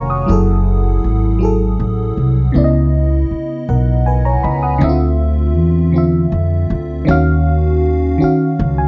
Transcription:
Already playing: upright bass F1, fm electric piano D#3 C#4 F#4 A#4 C#5 F5 F#5 G#5 A#5 C#6
0.10 fm electric piano F#5 D#6
0.26 upright bass F#1, fm electric piano F#3 E4 G#4
0.32 fm electric piano A4
1.04 upright bass G#1
1.39 fm electric piano F#3 E4 G#4
1.45 fm electric piano A4
1.80 upright bass A1
2.17 upright bass C2
2.52 upright bass C#2, fm electric piano C#3 B3 E4
2.58 fm electric piano D5
2.64 fm electric piano D#5
3.31 muted upright bass stroke
3.69 upright bass B1, fm electric piano A#4 F#5
4.06 fm electric piano B4 G#5
4.25 fm electric piano C#5 A#5
4.43 upright bass C#2, fm electric piano D#5 B5
4.63 fm electric piano F#5 D#6
4.78 upright bass D2, fm electric piano D3 C4
4.83 fm electric piano E4 E5
4.89 fm electric piano F4
5.57 upright bass E2
5.92 fm electric piano D3 C4 F4
5.98 fm electric piano E5
6.32 upright bass F2
6.70 upright bass D2
7.05 upright bass D#2, fm electric piano D#3 C#4 F#4
7.11 fm electric piano F5
8.18 fm electric piano D#3 C#4 F#4, muted upright bass stroke
8.24 fm electric piano F5
8.59 upright bass C#2
8.78 fm electric piano G#5

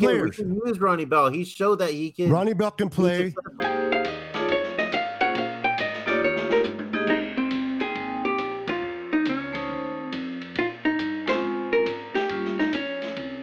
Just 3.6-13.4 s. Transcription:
Already playing: vibraphone A#3 D#4 G4 G#4 C5
3.62 upright bass G#2, hollow-body jazz guitar G5, kick, ride
3.92 hollow-body jazz guitar F5
4.05 upright bass D#2, hollow-body jazz guitar D#5, kick, hi-hat pedal, ride
4.34 vibraphone A3 D#4 F4 G#4 C#5, hollow-body jazz guitar D5, snare, ride
4.48 upright bass F2, hollow-body jazz guitar C#5, kick, ride
4.63 snare
4.78 hollow-body jazz guitar D#5, snare
4.92 upright bass G#2, hollow-body jazz guitar F5, kick, hi-hat pedal, ride
5.21 vibraphone A#3 C#4 F4 G#4 C5, hollow-body jazz guitar F#5, ride
5.35 upright bass A#2, hollow-body jazz guitar F5, kick, ride
5.64 hollow-body jazz guitar G5
5.78 upright bass G#2, hollow-body jazz guitar D#5, kick, hi-hat pedal, ride
5.93 snare
6.06 vibraphone A#3 D#4 F4 G4 C#5, hollow-body jazz guitar D5, snare
6.21 upright bass D#2, hollow-body jazz guitar C#5
6.36 snare
6.50 hollow-body jazz guitar A#4, muted upright bass stroke, snare
6.64 upright bass G2, hi-hat pedal, high tom
6.79 high tom
6.93 vibraphone A#3 D#4 G4 G#4 D#5, high tom
7.07 upright bass C2, hollow-body jazz guitar D#4, kick, crash
7.37 hollow-body jazz guitar C4
7.51 upright bass G1, kick, hi-hat pedal, ride
7.80 vibraphone A#3 C4 D#4 G5, hollow-body jazz guitar G#4, ride
7.95 upright bass G#1, kick, ride
8.25 hollow-body jazz guitar G4
8.38 upright bass A#1, kick, hi-hat pedal, ride
8.67 hollow-body jazz guitar F4, kick, ride
8.82 upright bass F2
9.13 hollow-body jazz guitar D#4
9.25 upright bass C#2, hollow-body jazz guitar C#4, kick, hi-hat pedal, ride
9.53 vibraphone A3 C#4 D#4 C5, kick, ride
9.69 upright bass D#2, kick
10.02 hollow-body jazz guitar C4
10.12 upright bass F2, kick, hi-hat pedal, ride
10.41 ride
10.55 upright bass A#2, hollow-body jazz guitar F4, kick, ride
10.85 hollow-body jazz guitar D#4
10.99 upright bass G2, kick, hi-hat pedal, ride
11.26 vibraphone G#3 C4 C#4 F4, hollow-body jazz guitar C5, snare, ride
11.42 upright bass G#2
11.73 hollow-body jazz guitar A#4
11.86 upright bass G#2, kick, hi-hat pedal, ride
12.15 hollow-body jazz guitar G4, muted upright bass stroke, snare, ride
12.29 upright bass G2, vibraphone G3 A#3 C#4 F4, kick, ride
12.45 snare
12.59 hollow-body jazz guitar D#4, snare
12.73 upright bass F2, hollow-body jazz guitar C#4, kick, hi-hat pedal, ride
13.02 snare, ride
13.16 upright bass C2, kick, ride

